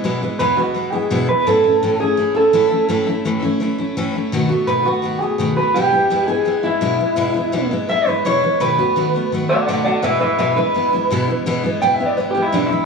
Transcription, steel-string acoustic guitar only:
\new Staff \with { instrumentName = "Steel-string acoustic guitar" } { \time 4/4 \key e \major \tempo 4 = 168 <e, b, e gis b e'>8 <e gis b e'>8 <e, b, e gis b e'>8 <e gis b e'>8 <e gis b e'>8 <e gis b e'>8 <e, b, e gis b e'>8 <e gis b e'>8 | <a, e a cis' e'>8 <a cis' e'>8 <a, e a cis' e'>8 <a cis' e'>8 <e a cis' e'>8 <a cis' e'>8 <a, e a cis' e'>8 <a cis' e'>8 | <a, e a cis' e'>8 <a cis' e'>8 <a, e a cis' e'>8 <a cis' e'>8 <e a cis' e'>8 <a cis' e'>8 <a, e a cis' e'>8 <a cis' e'>8 | <b, dis a b fis'>8 <a b fis'>8 <b, dis a b fis'>8 <a b fis'>8 <dis a b fis'>8 <a b fis'>8 <b, dis a b fis'>8 <a b fis'>8 |
<e, b, e gis b e'>8 <e gis b e'>8 <e, b, e gis b e'>8 <e gis b e'>8 <e gis b e'>8 <e gis b e'>8 <e, b, e gis b e'>8 <e gis b e'>8 | <e, b, e gis b e'>8 <e gis b e'>8 <e, b, e gis b e'>8 <e gis b e'>8 <e gis b e'>8 <e gis b e'>8 <e, b, e gis b e'>8 <e gis b e'>8 | <b, dis a b fis'>8 <a b fis'>8 <b, dis a b fis'>8 <a b fis'>8 <dis a b fis'>8 <a b fis'>8 <b, dis a b fis'>8 <a b fis'>8 | <e, b, e gis b e'>8 <e gis b e'>8 <e, b, e gis b e'>8 <e gis b e'>8 <e gis b e'>8 <e gis b e'>8 <e, b, e gis b e'>8 <e gis b e'>8 |
<e, b, e gis b e'>8 <e gis b e'>8 <e, b, e gis b e'>8 <e gis b e'>8 <e gis b e'>8 <e gis b e'>8 <e, b, e gis b e'>8 <e gis b e'>8 | }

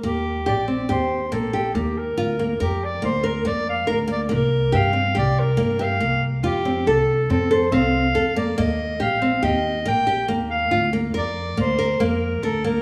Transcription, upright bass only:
\new Staff \with { instrumentName = "Upright bass" } { \clef bass \time 5/4 \key ees \lydian \tempo 4 = 140 ees,4 bes,,4 ees,4 bes,,4 ees,4 | d,4 f,4 d,4 f,4 d,4 | c,4 g,4 c,4 g,4 c,4 | f,4 c,4 f,4 c,4 f,4 |
ees,4 bes,,4 ees,4 bes,,4 ees,4 | d,4 f,4 d,4 f,4 d,4 | }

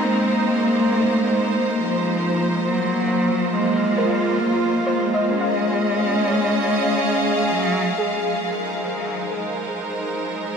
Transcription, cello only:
\new Staff \with { instrumentName = "Cello" } { \clef bass \time 3/4 \key aes \mixolydian \tempo 4 = 68 bes2 f4 | ges4 aes4 bes8 aes8~ | aes2~ aes8 ges8 | f4 ees4 f4 | }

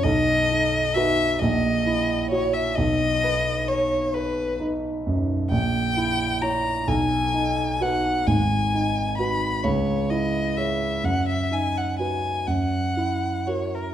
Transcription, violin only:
\new Staff \with { instrumentName = "Violin" } { \time 6/8 \key b \major \tempo 4. = 44 dis''4 e''8 dis''4 cis''16 e''16 | dis''4 cis''8 b'8 r4 | g''4 ais''8 gis''4 fis''8 | gis''4 b''8 cis''8 dis''8 e''8 |
fis''16 e''16 gis''16 fis''16 gis''8 fis''4 cis''16 ais'16 | }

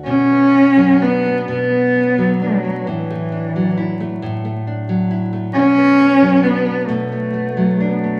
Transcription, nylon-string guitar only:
\new Staff \with { instrumentName = "Nylon-string guitar" } { \time 6/8 \key b \minor \tempo 4. = 44 b,16 b16 cis'16 fis16 d'16 b16 b,16 b16 cis'16 fis16 d'16 b16 | a,16 a16 d'16 fis16 e'16 a16 a,16 a16 d'16 fis16 e'16 a16 | b,16 b16 a16 fis16 d'16 b16 b,16 b16 a16 fis16 d'16 b16 | }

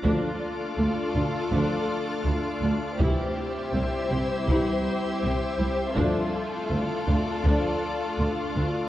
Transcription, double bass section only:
\new Staff \with { instrumentName = "Double bass section" } { \clef bass \time 4/4 \key d \minor \tempo 4 = 81 d,8 r8 d,8 d,8 d,8 r8 d,8 d,8 | c,8 r8 c,8 c,8 c,8 r8 c,8 c,8 | d,8 r8 d,8 d,8 d,8 r8 d,8 d,8 | }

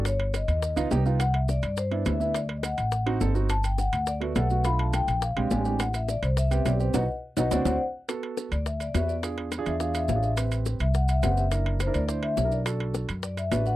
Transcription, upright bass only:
\new Staff \with { instrumentName = "Upright bass" } { \clef bass \time 4/4 \key g \major \tempo 4 = 210 g,,4. dis,4 cis,8 c,4~ | c,4. g,4. d,4~ | d,4. a,,4. g,,4~ | g,,4. d,4. b,,4~ |
b,,4. ais,,4 ais,,8 a,,4~ | a,,4. c,4. b,,4 | b,,8 r4 b,,8 d,8 d,8 r4 | \key d \mixolydian r4. d,4. e,4~ |
e,4. e,4. a,,4~ | a,,4. c,4. fis,,4~ | fis,,4. d,4. b,,4~ | b,,4. fis,4. a,,4 | }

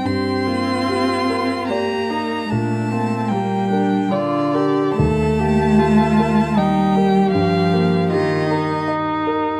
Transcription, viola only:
\new Staff \with { instrumentName = "Viola" } { \time 3/4 \key g \minor \tempo 4 = 76 g'8 f'4. g'8 ees'8 | d'8 c'8 bes8 d'8 f'8 g'8 | a'8 g'8 f'4 ees'8 g'8~ | g'4 f'8 ees'4. | }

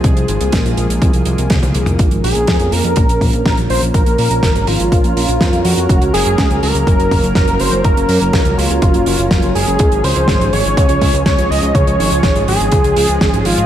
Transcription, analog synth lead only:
\new Staff \with { instrumentName = "Analog synth lead" } { \time 4/4 \key bes \minor \tempo 4 = 123 r1 | r8 aes'4 bes'4. bes'8 c''8 | bes'4. f'2 ges'8~ | ges'8 aes'4 bes'4. bes'8 c''8 |
bes'4. f'2 aes'8~ | aes'8 c''4 des''4. des''8 ees''8 | des''4. aes'2 f'8 | }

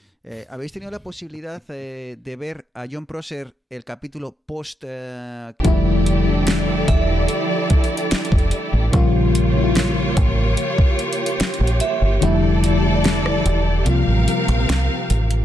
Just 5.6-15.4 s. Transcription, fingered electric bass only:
\new Staff \with { instrumentName = "Fingered electric bass" } { \clef bass \time 4/4 \key f \major \tempo 4 = 73 f,,4. e,,8 r4 r16 f,,16 r16 a,,16 | bes,,4. a,,8 r4 r16 bes,,16 r16 g,,16 | f,,4. e,,8 c,16 a,,16 r16 bes,,16 c,16 r16 a,,8 | }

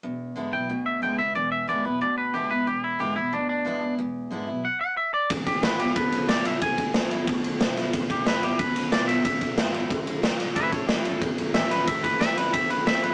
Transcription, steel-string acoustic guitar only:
\new Staff \with { instrumentName = "Steel-string acoustic guitar" } { \time 4/4 \key e \mixolydian \tempo 4 = 182 << { r4 <d gis b e'>8 <b e'>8 r4 <d gis b e'>8 <b e'>8 | r4 <d gis b e'>8 <b e'>8 r4 <d gis b e'>8 <b e'>8 | r4 <d gis b e'>8 <b e'>8 r4 <d gis b e'>8 <b e'>8 | r4 <d gis b e'>8 <b e'>8 r2 |
r4 <d gis b e'>8 <b e'>8 r4 <d gis b e'>8 <b e'>8 | r4 <d gis b e'>8 <b e'>8 r4 <d gis b e'>8 <b e'>8 | r4 <d gis b e'>8 <b e'>8 r4 <d gis b e'>8 <b e'>8 | r4 <d gis b e'>8 <b e'>8 r2 |
r4 <e g cis' e'>8 <cis' e'>8 r4 <e g cis' e'>8 <cis' e'>8 | r4 <e g c' e'>8 <c' e'>8 r4 <e g c' e'>8 <c' e'>8 | } \\ { e,2 b,2 | e,2 b,2 | e,2 b,2 | e,2 r2 |
e,2 b,2 | e,2 b,2 | e,2 b,2 | e,2 fis,4 gis,4 |
a,2 e,2 | a,2 e,2 | } >> }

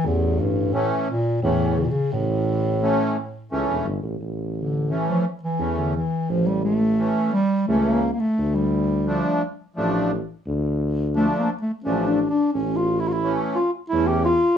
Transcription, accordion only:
\new Staff \with { instrumentName = "Accordion" } { \time 3/4 \tempo 4 = 86 r4 <e a cis'>8 r8 <e a cis'>8 r8 | r4 <e a cis'>8 r8 <e a cis'>8 r8 | r4 <e a cis'>8 r8 <e a cis'>8 r8 | r4 <e a cis'>8 r8 <e a cis'>8 r8 |
r4 <f a d'>8 r8 <f a d'>8 r8 | r4 <f a d'>8 r8 <f a d'>8 r8 | r4 <e a cis'>8 r8 <e a cis'>8 r8 | }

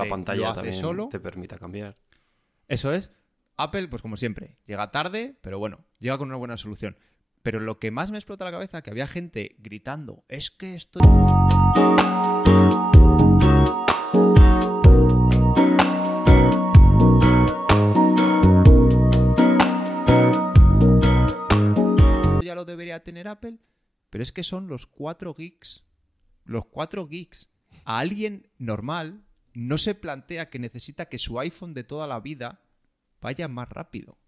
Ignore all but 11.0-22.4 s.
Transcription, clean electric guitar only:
\new Staff \with { instrumentName = "Clean electric guitar" } { \time 4/4 \key b \lydian \tempo 4 = 63 r8. <dis' fis' ais' cis''>16 r8 <dis' fis' ais' cis''>16 r8. <dis' fis' ais' cis''>16 r8. <dis' fis' ais' cis''>16 r16 | r8. <dis' ais' b' cis''>16 r8 <dis' ais' b' cis''>16 r8. <dis' ais' b' cis''>16 r8. <dis' ais' b' cis''>16 r16 | r8. <dis' ais' b' cis''>16 r8 <dis' ais' b' cis''>16 r8. <dis' ais' b' cis''>16 r8. <dis' fis' ais' cis''>8 | }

